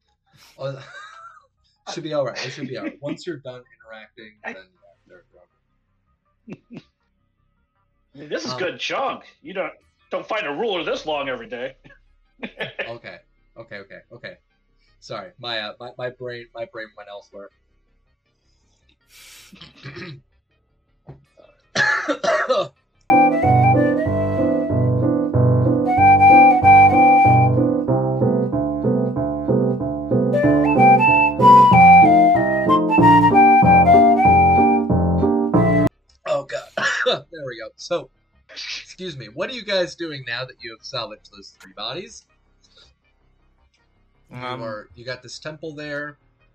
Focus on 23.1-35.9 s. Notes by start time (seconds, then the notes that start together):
Already playing: G5
23.10 E3 B3 C4 D4
23.31 E5
23.43 G1 B2 F#5
23.63 G5
23.73 E3 B3 C4 D4 D5
23.96 E5
24.05 G1
24.37 E3 B3 C4 D4
24.69 G1 B2
25.02 E3 B3 C4 D4
25.34 G1 B2
25.64 E3 B3 C4 D4
25.86 F#5
25.97 G1 G5
26.18 G5
26.29 E3 B3 C4 D4
26.51 F#5
26.62 G1 G5
26.89 E3 B3 C4 F#5
26.93 D4 G5
27.24 G1 B2
27.57 E3 B3 C4 D4
27.88 C2 C3
28.21 C3 G3 A3 B3
28.52 D2
28.84 C3 G3 A3 B3
29.16 D2
29.48 C3 G3 A3 B3
29.80 D2
30.11 C3 G3 A3 B3
30.33 D5
30.43 D2 D3
30.65 A5
30.75 C3 G3 A3 B3 G5
30.98 A5
31.07 D2
31.38 C3 G3 A3 B3 B5
31.71 F2 G5
32.02 F3 A3 D#4 F5
32.34 C2 D#5
32.66 F3 A3 D#4 C6
32.89 A5
32.98 A#1 D3 A#5
33.21 A#5
33.30 A#3 D4 G4 G5
33.62 F1 F2 G5
33.85 F5
33.93 A#3 D4 G4
34.16 G5
34.25 F1
34.57 A#3 D4 G4
34.90 F1 F2
35.21 A#3 D4 G4
35.53 A#1 D3 E5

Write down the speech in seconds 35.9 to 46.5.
god. there we go. So, excuse me. What are you guys doing now that you have salvaged those three bodies? Um, you are you got this temple there.